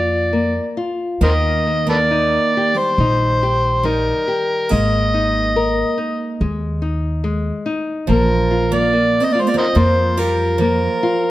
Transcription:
Already playing: F2 A#3 F4 D5
0.33 A#3
0.77 F4
1.21 D#2 D#3 A#3 A#4 C5 D#5
1.67 A#3
1.87 A#3 A4 B4 D5
2.11 D#4
2.57 G4
2.74 G3 C5
2.98 A#1 D#4
3.43 G4
3.83 G3 D#4 A#4
4.28 G4
4.69 G#1 G#3 A#3 D#5
5.14 D#4
5.56 A#4
5.98 D#4
6.41 D#2 G#3
6.82 D#4
7.24 G#3
7.66 D#4
8.07 A#1 F3 A#3
8.11 A#4
8.51 F4
8.72 A#3 D5
8.93 A#3
9.20 C4
9.25 D#5
9.30 A#3 D5
9.35 F4
9.39 G#3 C5
9.47 A#3 D5
9.54 C4 A#4 C5 D#5
9.75 F2 F3 A#3 C5
10.17 G3 F4 A#4
10.58 F3 A#3 A#4
11.03 F4

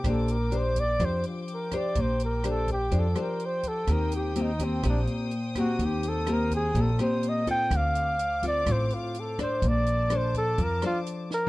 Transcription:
Already playing: G4 D6
0.04 A#1 A#3 D4 G4 C5 G5, kick, cross-stick, closed hi-hat
0.10 A4
0.28 A#4, closed hi-hat
0.51 D4 G4 C5, closed hi-hat
0.58 C5
0.76 D5, kick, closed hi-hat
0.99 F2 F3 D4 G4 C5, kick, cross-stick, closed hi-hat
1.05 C5
1.23 closed hi-hat
1.28 F4
1.48 closed hi-hat
1.54 A#4
1.71 D4 G4 C5, kick, cross-stick, closed hi-hat
1.77 D5
1.95 A#1 A#3, kick, closed hi-hat
2.01 C5
2.20 closed hi-hat
2.25 A#4
2.44 D4 G4 C5, cross-stick, closed hi-hat
2.50 A4
2.68 kick, closed hi-hat
2.73 G4
2.91 F2 F3 D4 G4 C5, kick, closed hi-hat
2.99 A4
3.15 D4 G4 C5, cross-stick, closed hi-hat
3.22 A#4
3.40 closed hi-hat
3.46 C5
3.63 kick, closed hi-hat
3.68 A4
3.87 D#2 D#3 A#3 C4 G4 D#6, kick, cross-stick, closed hi-hat
3.92 A#4
4.12 closed hi-hat
4.16 G4
4.36 A#3 C4 G4, closed hi-hat
4.42 D#4
4.59 A#3 C4 G4, kick, closed hi-hat
4.64 C4
4.83 A#1 A#2 A#3 C4 G4, kick, cross-stick, closed hi-hat
4.89 D4
5.07 closed hi-hat
5.31 closed hi-hat
5.55 A#3 C4 F#4 G4, kick, cross-stick, closed hi-hat
5.79 D#2 D#3, kick, closed hi-hat
5.85 G4
6.03 closed hi-hat
6.09 A4
6.27 A#3 C4 G4, cross-stick, closed hi-hat
6.33 A#4
6.51 kick, closed hi-hat
6.55 G#4
6.75 A#1 A#2 A#3 C4 G4, kick, closed hi-hat
6.81 A4
6.99 A#3 C4 G4 C5, cross-stick, closed hi-hat
7.23 closed hi-hat
7.29 D#5
7.47 C4 F4 A4, kick, closed hi-hat
7.51 G5
7.70 D2 D3 F5 D6, kick, cross-stick, closed hi-hat
7.76 F5
7.95 closed hi-hat
8.19 closed hi-hat
8.43 C4 F4 A4, kick, closed hi-hat
8.48 D5
8.66 A1 A2 C4 F4 A4, kick, cross-stick, closed hi-hat
8.72 C5
8.90 F4, closed hi-hat
9.14 closed hi-hat
9.20 A4
9.38 D4 A4 C5, kick, cross-stick, closed hi-hat
9.62 A#1 A#3 A5 D6, kick, closed hi-hat
9.68 D5
9.86 closed hi-hat
10.10 D4 A4 C5, cross-stick, closed hi-hat
10.17 C5
10.34 A4, kick, closed hi-hat
10.58 F2 F3, kick, closed hi-hat
10.63 A#4
10.82 D4 A4 C5, cross-stick, closed hi-hat
10.86 F4
11.06 closed hi-hat
11.31 A#4, snare

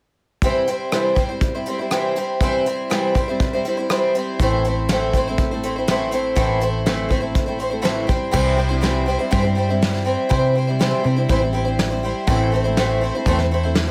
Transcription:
0.42 C3 E3 G3 C4 E4 C5, kick, closed hi-hat
0.67 G3 C4 E4 C5, closed hi-hat
0.92 C3 E3 G3 C4 E4 C5, cross-stick, closed hi-hat
1.15 G3 C4 E4 C5, kick, closed hi-hat
1.29 G3 C4 E4 C5
1.41 kick, closed hi-hat
1.54 G3 C4 E4 C5
1.66 G3 C4 E4 C5, closed hi-hat
1.78 G3 C4 E4 C5
1.91 C3 E3 G3 C4 E4 C5, cross-stick, closed hi-hat
2.16 G3 C4 E4, closed hi-hat
2.20 C5
2.41 C3 E3 G3 C4 E4 C5, kick, closed hi-hat
2.66 G3 C4 E4 C5, closed hi-hat
2.90 C3 E3 G3 C4 E4 C5, cross-stick, closed hi-hat
3.15 G3 C4 E4 C5, kick, closed hi-hat
3.28 G3 C4 E4 C5
3.40 kick, closed hi-hat
3.53 G3 C4 E4 C5
3.65 G3 C4 E4 C5, closed hi-hat
3.77 G3 C4 E4 C5
3.90 C3 E3 G3 C4 E4 C5, cross-stick, closed hi-hat
4.15 G3 C4 E4 C5, closed hi-hat
4.39 A1 A2 E3 A3 C4 E4 C5, kick, closed hi-hat
4.64 A3 C4 E4 C5, closed hi-hat
4.89 A2 E3 A3 C4 E4 C5, snare, closed hi-hat
5.13 A3 C4 E4 C5, kick, closed hi-hat
5.28 A3 C4 E4 C5
5.38 kick, closed hi-hat
5.51 A3 C4 E4 C5
5.63 A3 C4 E4 C5, closed hi-hat
5.76 A3 C4 E4 C5
5.88 A2 E3 A3 C4 E4 C5, snare, closed hi-hat
6.11 A3 C4 E4 C5, closed hi-hat
6.35 A1 A2 E3 A3 C4 E4 C5, kick, closed hi-hat
6.60 A3 C4 E4 C5, closed hi-hat
6.86 A2 E3 A3 C4 E4 C5, snare, closed hi-hat
7.09 A3 C4 E4 C5, kick, closed hi-hat
7.20 A3 C4 E4 C5
7.35 kick, closed hi-hat
7.46 A3 C4 E4 C5
7.59 A3 C4 E4 C5, closed hi-hat
7.70 A3 C4 E4 C5
7.82 A2 E3 A3 C4 E4 C5, snare, closed hi-hat
8.07 G3 C4 E4 C5, kick, closed hi-hat
8.31 C2 C3 E3 G3 C4 E4 C5, kick, crash
8.57 G3 C4 E4 C5
8.69 G3 C4 E4 C5
8.81 C3 E3 G3 C4 E4 C5, snare, open hi-hat
9.06 G3 C4 E4 C5
9.19 G3 C4 E4 C5
9.31 G2 C3 E3 G3 C4 E4 C5, kick, open hi-hat
9.42 G3 C4 E4 C5
9.55 G3 C4 E4 C5
9.69 G3 C4 E4 C5
9.82 snare, open hi-hat
9.93 G3 C4 E4 C5, snare
10.05 G3 C4 E4 C5
10.29 C3 E3 G3 C4 E4 C5, kick, open hi-hat
10.55 G3 C4 E4 C5
10.67 G3 C4 E4 C5
10.79 C3 E3 G3 C4 E4 C5, snare
11.04 C3 G3 C4 E4 C5
11.16 G3 C4 E4 C5
11.29 A1 C3 E3 G3 C4 E4 C5, kick, open hi-hat
11.41 G3 C4 E4 C5
11.53 G3 C4 E4 C5
11.65 G3 C4 E4 C5
11.78 snare, open hi-hat
11.90 G3 C4 E4 C5
12.03 G3 C4 E4 C5
12.27 A1 A2 E3 A3 C4 E4 C5, kick, open hi-hat
12.52 A3 C4 E4 C5
12.64 A3 C4 E4 C5
12.77 A2 E3 A3 C4 E4 C5, snare, open hi-hat
13.01 A3 C4 E4 C5
13.15 A3 C4 E4 C5
13.25 E2 A2 E3 A3 C4 E4 C5, kick, open hi-hat
13.38 A3 C4 E4 C5, snare
13.51 A3 C4 E4 C5
13.63 A3 C4 E4 C5
13.75 snare, open hi-hat
13.87 C5

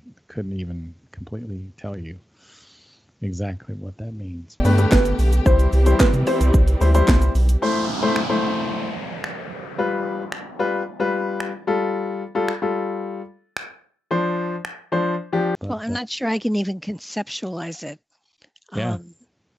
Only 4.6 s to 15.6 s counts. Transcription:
Already playing: D3 A3 B3 G4 D5
4.64 G2 A3 G4 B4, open hi-hat, shaker
4.78 A3 G4 B4, closed hi-hat, shaker
4.92 G1 B4, kick, snare, clap, shaker
5.05 closed hi-hat, shaker
5.19 B1, open hi-hat, shaker
5.33 closed hi-hat, shaker
5.45 C2 E3 G3 C4 E4 C5, kick, shaker
5.59 closed hi-hat, shaker
5.73 C2, open hi-hat, shaker
5.86 G3 E4 C5, closed hi-hat, shaker
6.00 C3 B4, kick, snare, clap, shaker
6.13 C3, closed hi-hat, shaker
6.27 G3 E4 C5, open hi-hat, shaker
6.41 C2, closed hi-hat, shaker
6.54 C2, kick, shaker
6.68 closed hi-hat, shaker
6.81 D2 G3 E4 C5, open hi-hat, shaker
6.94 G3 E4 C5, closed hi-hat, shaker
7.08 C2, kick, snare, clap, shaker
7.22 closed hi-hat, shaker
7.35 B1, open hi-hat, shaker
7.49 closed hi-hat, shaker
7.62 A3 E4 C5, downlifter
8.02 A3 E4 C5
8.16 finger snap
8.29 A3 E4 C5
9.24 finger snap
9.78 G3 F4 B4
10.32 finger snap
10.59 G3 F4 B4
11.00 G3 F4 B4
11.40 finger snap
11.67 G3 F4 A4
12.35 G3 F4 A4
12.48 finger snap
12.62 G3 F4 A4
13.57 finger snap
14.11 F3 D4 C5
14.65 finger snap
14.92 F3 D4 C5
15.32 F3 D4 G4

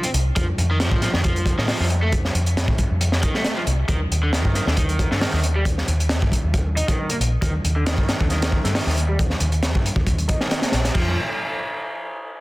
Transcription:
0.03 C4, closed hi-hat
0.14 C2, closed hi-hat
0.36 F2 F3, kick, closed hi-hat
0.58 F2, closed hi-hat
0.71 D#3
0.80 F3, snare, closed hi-hat
0.91 A2, kick
1.02 F3, snare, closed hi-hat
1.14 F2 D#3, snare
1.24 F3, kick, closed hi-hat
1.36 closed hi-hat
1.46 kick, closed hi-hat
1.58 A2 D#3, snare
1.68 F3, snare, open hi-hat
1.80 F2 F3, snare
1.90 closed hi-hat
2.02 A3
2.12 kick, closed hi-hat
2.25 snare
2.34 F2, closed hi-hat
2.46 closed hi-hat
2.57 snare, closed hi-hat
2.68 A2, kick
2.78 kick, closed hi-hat
2.91 F2
3.01 closed hi-hat
3.12 snare
3.23 D#3, kick, closed hi-hat
3.34 A3, snare
3.44 A3, snare, closed hi-hat
3.57 F3
3.67 C2, closed hi-hat
3.88 D#2 D#3, kick, closed hi-hat
4.11 D#2, closed hi-hat
4.23 D3
4.33 D#3, snare, closed hi-hat
4.45 G2, kick
4.55 D#3, snare, closed hi-hat
4.67 D#2 D3, snare
4.77 D#3, kick, closed hi-hat
4.89 closed hi-hat
4.99 kick, closed hi-hat
5.11 G2 D3, snare
5.21 D#3, snare, open hi-hat
5.33 D#2 D#3, snare
5.43 closed hi-hat
5.56 G3
5.65 kick, closed hi-hat
5.78 snare
5.88 D#2, closed hi-hat
6.00 closed hi-hat
6.09 snare, closed hi-hat
6.22 G2, kick
6.32 kick, closed hi-hat
6.44 D#2
6.54 kick, closed hi-hat
6.76 D#4, closed hi-hat
6.88 D#3, kick, closed hi-hat
7.10 A#3, closed hi-hat
7.20 A#1, closed hi-hat
7.42 D#2 D#3, kick, closed hi-hat
7.64 D#2, closed hi-hat
7.76 D3
7.86 D#3, snare, closed hi-hat
7.98 G2, kick
8.08 D#3, snare, closed hi-hat
8.20 D#2 D3, kick
8.30 D#3, snare, closed hi-hat
8.42 snare, closed hi-hat
8.52 kick
8.64 G2 D3, snare, closed hi-hat
8.75 D#3, snare, open hi-hat
8.86 D#2 D#3, snare
8.97 closed hi-hat
9.09 G3
9.19 kick, closed hi-hat
9.30 snare
9.40 D#2, closed hi-hat
9.52 closed hi-hat
9.63 snare, closed hi-hat
9.75 G2, kick
9.86 closed hi-hat
9.96 D#2, kick
10.07 kick, closed hi-hat
10.18 closed hi-hat
10.29 D#4, kick, closed hi-hat
10.41 D#3, snare
10.51 snare, closed hi-hat
10.62 A#3, snare, closed hi-hat
10.72 A#1, snare, closed hi-hat
10.85 snare, closed hi-hat
10.95 F2 F3, kick, crash

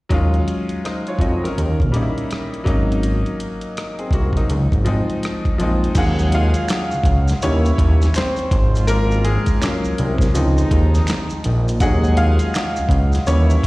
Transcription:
0.09 D#2 F#3 G#3 C#4, kick, closed hi-hat
0.14 F4
0.34 closed hi-hat
0.48 closed hi-hat
0.69 closed hi-hat
0.84 D#4 C5, cross-stick, closed hi-hat
1.07 F4 C#5, closed hi-hat
1.19 F2 F#4 D#5, kick, closed hi-hat
1.44 C#4 A#4, cross-stick, closed hi-hat
1.58 D#2, closed hi-hat
1.80 A#1, kick, closed hi-hat
1.92 G3 A#3 C#4, closed hi-hat
1.96 D#4
2.03 E4
2.18 closed hi-hat
2.31 cross-stick, closed hi-hat
2.54 closed hi-hat
2.64 G#1 F#3 A#3 C#4, kick, closed hi-hat
2.68 D#4
2.92 closed hi-hat
3.03 closed hi-hat
3.26 closed hi-hat
3.40 closed hi-hat
3.61 closed hi-hat
3.77 cross-stick, closed hi-hat
3.99 C4 G#4, closed hi-hat
4.11 C2 A#3 F#4, kick, closed hi-hat
4.33 kick, closed hi-hat
4.37 F#3 D#4, cross-stick
4.50 C#2, closed hi-hat
4.72 G#1, kick, closed hi-hat
4.85 F3 G#3 C4 D#4, closed hi-hat
5.10 closed hi-hat
5.23 cross-stick, closed hi-hat
5.45 kick, closed hi-hat
5.58 A#1 F3 G#3 C4, closed hi-hat
5.63 D#4
5.84 closed hi-hat
5.95 D#2 F3 F#3 G#3 C#4 G#4 F5 F#5, kick, closed hi-hat, crash, maracas
6.19 maracas
6.32 F4 F5, closed hi-hat
6.54 closed hi-hat, maracas
6.68 finger snap, snare, clap, closed hi-hat, maracas
6.91 C#2, maracas
7.04 C#2, kick, closed hi-hat
7.28 snare, closed hi-hat, maracas
7.41 D#2 C#3 E3 G3 A#3 C#4 E4 C#5, closed hi-hat, maracas
7.65 closed hi-hat, maracas
7.78 D#2, kick, closed hi-hat
8.02 snare, closed hi-hat, maracas
8.14 C4 C5, finger snap, snare, closed hi-hat, maracas
8.19 clap
8.36 closed hi-hat, maracas
8.51 G#1 C#3 F3 G#3 F4, kick, closed hi-hat
8.75 closed hi-hat, maracas
8.87 A#3 A#4, closed hi-hat, maracas
9.11 maracas
9.25 G#3 G#4, closed hi-hat
9.46 kick, closed hi-hat, maracas
9.61 F#3 A#3 C#4, finger snap, snare, clap, closed hi-hat, maracas
9.84 C2, maracas
9.98 C2, closed hi-hat
10.18 kick, closed hi-hat, maracas
10.24 snare
10.34 C#2 C3 D#3 F3 G#3 C4 D#4, closed hi-hat, maracas
10.58 closed hi-hat, maracas
10.71 D#2, kick, closed hi-hat
10.95 snare, closed hi-hat, maracas
11.07 finger snap, snare, closed hi-hat, maracas
11.11 clap
11.30 closed hi-hat, maracas
11.44 A#1, closed hi-hat
11.68 closed hi-hat, maracas
11.80 D#2 F3 F#3 G#3 C#4 D#4 G#4 F#5, kick, closed hi-hat, maracas
12.04 maracas
12.17 F4 F5, closed hi-hat
12.39 closed hi-hat, maracas
12.54 finger snap, snare, clap, closed hi-hat, maracas
12.76 C#2, maracas
12.89 C#2, kick, closed hi-hat
13.12 closed hi-hat, maracas
13.16 snare
13.27 D#2 C#3 E3 G3 A#3 C#4 E4 C#5, closed hi-hat, maracas
13.50 closed hi-hat, maracas
13.64 kick

